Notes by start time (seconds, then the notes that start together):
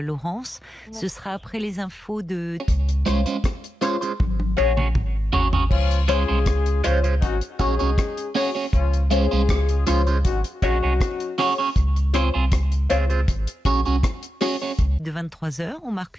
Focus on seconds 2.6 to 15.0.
2.68 C#2, kick, closed hi-hat
2.89 closed hi-hat
3.06 C2 G#3 C#4 F4 C5 C#5, cross-stick, closed hi-hat
3.26 G#3 C#4 F4 C5, closed hi-hat
3.44 kick, cross-stick, closed hi-hat
3.64 closed hi-hat
3.81 G#3 C#4 F4 C5 C#5, closed hi-hat
4.01 G#3 C#4 F4 C5, closed hi-hat
4.20 G#1, kick, high tom
4.40 high tom
4.57 A#1 C#4 F#4 G#4 C#5
4.77 C#4 F#4 G#4 C#5, mid tom
4.95 G#1, kick, mid tom
5.33 G#1 C#4 F#4 G#4 C#5, floor tom
5.53 C#4 F#4 G#4 C#5, floor tom
5.70 C#2 F3 C#4 F4, kick, crash
5.91 closed hi-hat
6.08 G#3 C#4 F4 G#4 C5 C#5, closed hi-hat
6.28 C2 G#3 C#4 F4 C5
6.46 C#2, kick, cross-stick, closed hi-hat
6.66 closed hi-hat
6.84 C#2 F3 G#3 C#4 F4 C5 C#5, closed hi-hat
7.04 G#3 C#4 F4 C5, closed hi-hat
7.21 G#1 F#3 C#4 D#4 F#4, kick, closed hi-hat
7.41 closed hi-hat
7.59 A#1 G#3 C#4 D#4 F#4 G#4 C#5, kick, closed hi-hat
7.79 C2 C#4 F#4 G#4 C#5, closed hi-hat
7.98 kick, cross-stick, closed hi-hat
8.17 closed hi-hat
8.35 C#4 F#4 G#4 C#5, open hi-hat
8.55 C#4 F#4 G#4 C#5
8.73 C#2 F3 C#4 F4, kick, closed hi-hat
8.93 closed hi-hat
9.11 G#3 C#4 F4 G#4 C5 C#5, closed hi-hat
9.31 C2 G#3 C#4 F4 C5
9.49 C#2, kick, cross-stick, closed hi-hat
9.69 closed hi-hat
9.86 C#2 F3 G#3 C#4 F4 C5 C#5, closed hi-hat
10.07 G#3 C#4 F4 C5, closed hi-hat
10.24 G#1 F#3 C#4 D#4 F#4, kick, closed hi-hat
10.44 closed hi-hat
10.62 A#1 F#3 C#4 D#4 F#4 G#4 C#5, kick, closed hi-hat
10.83 C2 C#4 F#4 G#4 C#5
11.01 kick, cross-stick, closed hi-hat
11.20 closed hi-hat
11.38 C#4 F#4 G#4 C#5, cross-stick, open hi-hat
11.58 C#4 F#4 G#4 C#5
11.76 C#2, kick, closed hi-hat
11.96 closed hi-hat
12.13 C4 F4 G#4 C5 C#5, cross-stick, closed hi-hat
12.34 C2 C4 F4 G#4 C5
12.52 C#2, kick, cross-stick, closed hi-hat
12.72 closed hi-hat
12.89 C#2 C4 F4 G#4 C5 C#5, closed hi-hat
13.10 C4 F4 G#4 C5, closed hi-hat
13.28 G#1, kick, closed hi-hat
13.47 closed hi-hat
13.65 A#1 C#4 F#4 G#4 C#5, kick, closed hi-hat
13.85 C2 C#4 F#4 G#4 C#5, closed hi-hat
14.03 kick, cross-stick, closed hi-hat
14.23 closed hi-hat
14.41 C#4 F#4 G#4 C#5, cross-stick, open hi-hat
14.62 C#4 F#4 G#4 C#5
14.79 C#2, kick, closed hi-hat